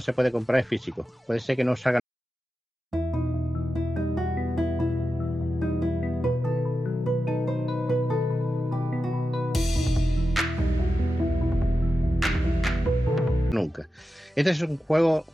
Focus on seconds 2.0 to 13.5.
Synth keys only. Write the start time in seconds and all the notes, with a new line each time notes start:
2.93 E2
3.13 B2
3.34 E2
3.55 E3
3.75 E2
3.96 G3
4.17 E2
4.37 B3
4.58 E2
4.79 B2
5.00 E2
5.20 E3
5.41 E2
5.62 G3
5.82 E2
6.03 B3
6.24 B2
6.44 D#3
6.65 B2
6.86 F#3
7.06 B2
7.27 D#4
7.48 B2
7.68 B4
7.89 B2
8.10 D#3
8.30 B2
8.72 B2
8.93 B3
9.14 B2
9.34 B4
9.55 E2
9.75 B2
9.96 E2
10.17 E3
10.37 E2
10.58 G3
10.79 E2
10.99 B3
11.20 E2
11.41 B2
11.62 E2
11.82 E3
12.03 E2
12.24 G3
12.44 E2
12.65 B3
12.86 B2
13.06 D#3
13.28 B2
13.48 F#3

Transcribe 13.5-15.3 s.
nunca. Este es un juego